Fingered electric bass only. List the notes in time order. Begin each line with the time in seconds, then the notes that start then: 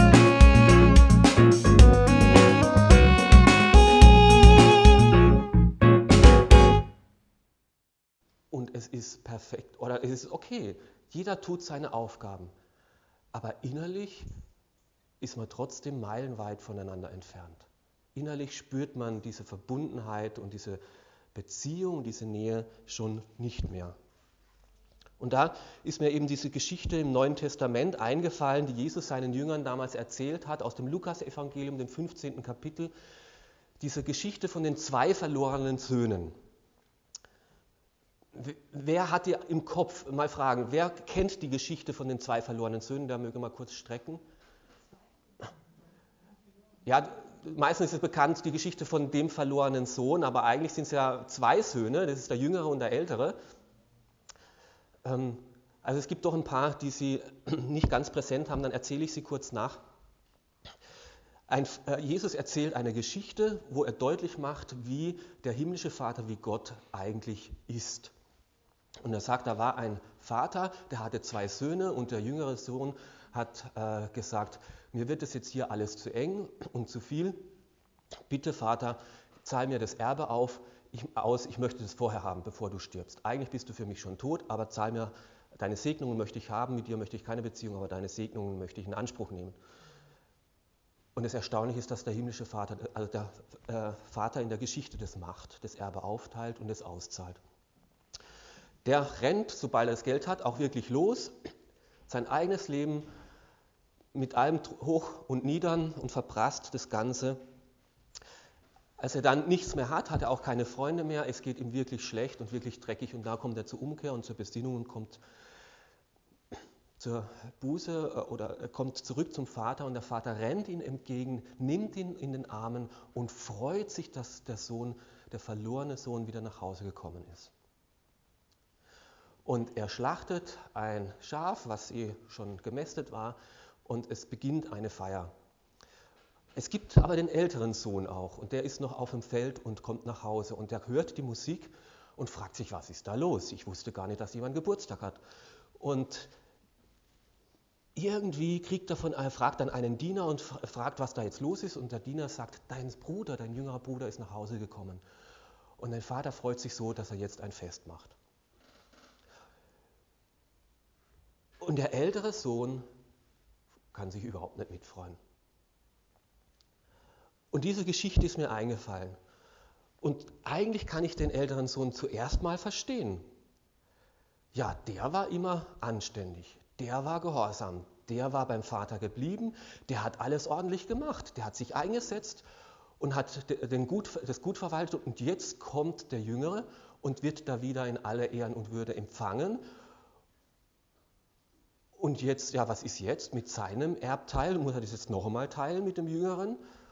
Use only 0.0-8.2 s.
0.12 A#2
0.41 muted fingered electric bass stroke
0.55 A#2
0.68 A#1
1.10 A#1
1.38 A#2
1.66 G1
1.79 G#1
2.21 G#1
2.35 G#2
2.62 muted fingered electric bass stroke
2.76 G#2
2.90 C#2
3.32 B1
4.02 A#1
4.43 A#1
4.57 A#2
4.85 muted fingered electric bass stroke
4.98 A#2
5.12 A#1
5.54 A#1
5.82 A#2
6.10 G1
6.24 G#1
6.51 G#1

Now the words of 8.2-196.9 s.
und es ist perfekt oder es ist okay. Jeder tut seine Aufgaben. Aber innerlich ist man trotzdem meilenweit voneinander entfernt. Innerlich spürt man diese Verbundenheit und diese Beziehung, diese Nähe schon nicht mehr. Und da ist mir eben diese Geschichte im Neuen Testament eingefallen, die Jesus seinen Jüngern damals erzählt hat, aus dem Lukasevangelium, dem 15. Kapitel, diese Geschichte von den zwei verlorenen Söhnen. Wer hat ihr im Kopf, mal fragen, wer kennt die Geschichte von den zwei verlorenen Söhnen? Da möge mal kurz strecken. Ja, meistens ist es bekannt die Geschichte von dem verlorenen Sohn, aber eigentlich sind es ja zwei Söhne, das ist der jüngere und der ältere. Ähm, also es gibt doch ein paar, die Sie nicht ganz präsent haben, dann erzähle ich sie kurz nach. Ein, äh, Jesus erzählt eine Geschichte, wo er deutlich macht, wie der himmlische Vater, wie Gott eigentlich ist. Und er sagt, da war ein Vater, der hatte zwei Söhne und der jüngere Sohn hat äh, gesagt, mir wird es jetzt hier alles zu eng und zu viel. Bitte Vater, zahl mir das Erbe auf, ich, aus, ich möchte das vorher haben, bevor du stirbst. Eigentlich bist du für mich schon tot, aber zahl mir, deine Segnungen möchte ich haben, mit dir möchte ich keine Beziehung, aber deine Segnungen möchte ich in Anspruch nehmen. Und das Erstaunliche ist, dass der himmlische Vater, also der äh, Vater in der Geschichte das macht, das Erbe aufteilt und es auszahlt. Der rennt, sobald er das Geld hat, auch wirklich los, sein eigenes Leben mit allem Hoch und Niedern und verprasst das Ganze. Als er dann nichts mehr hat, hat er auch keine Freunde mehr, es geht ihm wirklich schlecht und wirklich dreckig und da kommt er zur Umkehr und zur Besinnung und kommt zur Buße äh, oder kommt zurück zum Vater und der Vater rennt ihm entgegen, nimmt ihn in den Armen und freut sich, dass der Sohn, der verlorene Sohn wieder nach Hause gekommen ist. Und er schlachtet ein Schaf, was eh schon gemästet war, und es beginnt eine Feier. Es gibt aber den älteren Sohn auch und der ist noch auf dem Feld und kommt nach Hause und der hört die Musik und fragt sich, was ist da los? Ich wusste gar nicht, dass jemand Geburtstag hat. Und irgendwie kriegt er von, er fragt dann einen Diener und fragt, was da jetzt los ist und der Diener sagt, dein Bruder, dein jüngerer Bruder ist nach Hause gekommen. Und dein Vater freut sich so, dass er jetzt ein Fest macht. Und der ältere Sohn kann sich überhaupt nicht mitfreuen. Und diese Geschichte ist mir eingefallen. Und eigentlich kann ich den älteren Sohn zuerst mal verstehen. Ja, der war immer anständig, der war gehorsam, der war beim Vater geblieben, der hat alles ordentlich gemacht, der hat sich eingesetzt und hat den Gut, das Gut verwaltet. Und jetzt kommt der Jüngere und wird da wieder in aller Ehren und Würde empfangen und jetzt, ja, was ist jetzt mit seinem Erbteil? Muss er das jetzt noch einmal teilen mit dem Jüngeren?